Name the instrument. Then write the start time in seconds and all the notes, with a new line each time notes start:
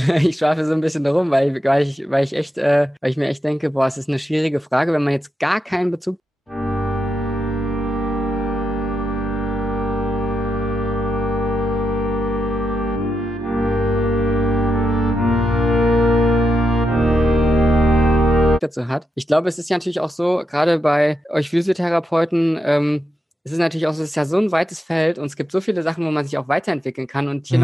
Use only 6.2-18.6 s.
pipe organ
6.48 G1 G2 A#3 D4 G4
12.98 F4
13.43 G1 G2 A#3 D4 G4
14.72 A4
15.15 A#1 A#2 A#3 D4 F4 A#4
16.87 D#1 D#2 A#3 D#4 G4 C5
18.20 A#4